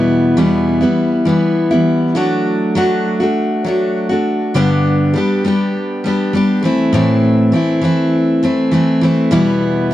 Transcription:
Already playing: E2 B2 E3 G3 B3 E4
0.37 E2 B2 E3 G3 B3 E4
0.81 E3 G3 B3 E4
1.25 E3 G3 B3 E4
1.71 E3 G3 B3 E4
2.15 F#3 A3 D4 F#4
2.75 F#3 A3 D4 F#4
3.20 A3 D4 F#4
3.64 F#3 A3 D4 F#4
4.09 A3 D4 F#4
4.54 G2 D3 G3 B3 D4 G4
5.14 G3 B3 D4 G4
5.44 G3 B3 D4 G4
6.04 G3 B3 D4 G4
6.33 G3 B3 D4 G4
6.63 E3 A3 C4 E4
6.93 A2 E3 A3 C4 E4
7.52 E3 A3 C4 E4
7.81 E3 A3 C4 E4
8.43 E3 A3 C4 E4
8.71 E3 A3 C4 E4
9.01 E3 A3 C4
9.05 E4
9.31 E2 B2 E3 G3 B3 E4

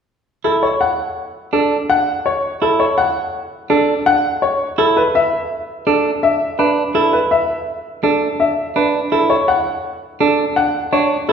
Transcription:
0.44 E4 A4
0.63 C#5
0.81 F#5
1.53 D4 A4
1.90 F#5
2.26 C#5
2.62 E4 A4
2.80 C#5
2.98 F#5
3.70 D4 A4
4.06 F#5
4.42 C#5
4.78 E4 A4
4.97 B4
5.15 E5
5.87 D4 A4
6.23 E5
6.59 D4 B4
6.95 E4 A4
7.13 B4
7.31 E5
8.03 D4 A4
8.40 E5
8.76 D4 B4
9.12 E4 A4
9.30 C#5
9.48 F#5
10.20 D4 A4
10.56 F#5
10.92 D4 C#5
11.29 A4

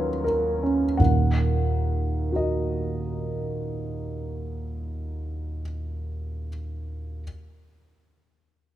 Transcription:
Already playing: D#2 F#3 C#4 F4 A#4 B4 C#5
0.24 A#4
0.63 C#4
0.97 D#2 A#2 F#5
2.32 F#4 A#4 D#5

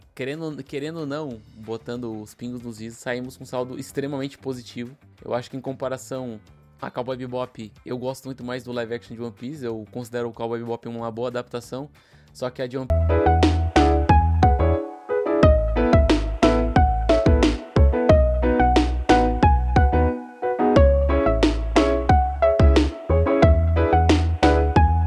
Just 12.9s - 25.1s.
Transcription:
Already playing: E2
13.09 D4 E4 G#4 B4
13.26 E2 F#5
13.43 snare
13.76 D2 D4 E4 G#4 D5 F#5, snare
14.09 E2 G#5, kick
14.42 G#4 B4 F#5, kick
14.59 E2 D4 E4 G#4 C#5
15.09 G#4 B4
15.26 D4 E4 G#4 D5
15.43 A1 D#5, kick
15.76 B3 E4 A4 B4
15.93 G#1 E5, kick
16.09 cross-stick, snare
16.42 A1 B3 E4 A4 B4 E5, snare
16.76 A1 F#5, kick
17.09 A4 C#5 E5, snare
17.26 A1 B3 E4 A4 B4, kick
17.43 snare
17.76 C#2 A4 C#5, kick
17.92 B3 E4 A4 B4
18.09 B1 D#5, kick
18.42 B3 D#4 F#4 B4
18.60 B1 F#5
18.76 snare
19.09 A1 B3 D#4 F#4 B4 F#5, snare
19.43 B1 G#5, kick
19.76 F#4 B4 F#5, kick
19.92 D#2 B3 D#4 F#4 B4
20.42 F#4 B4
20.59 B3 D#4 F#4 G#4
20.76 C#2 C#5, kick
21.09 C#4 E4 G#4 C#5
21.26 A1 E5
21.43 snare
21.75 B1 C#4 E4 G#4 C#5 E5, snare
22.09 C#2 F#5, kick
22.42 G#4 C#5 E5
22.59 C#2 C#4 E4 G#4 E5, kick
22.76 snare
23.09 E2 G#4 C#5
23.26 C#4 E4 G#4 C#5
23.42 E2 E5, kick
23.76 D4 E4 G#4 B4
23.93 E2 F#5
24.09 snare
24.42 D2 D4 E4 G#4 B4 F#5, snare
24.76 E2 G#5, kick

